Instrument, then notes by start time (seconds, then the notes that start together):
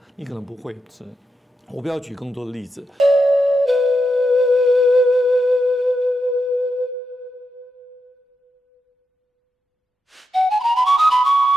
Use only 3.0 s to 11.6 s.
pan flute
3.00 C#5
3.67 B4
10.34 F#5
10.50 G#5
10.60 A#5 B5
10.76 B5
10.86 C#6
10.98 D#6
11.11 B5
11.25 C#6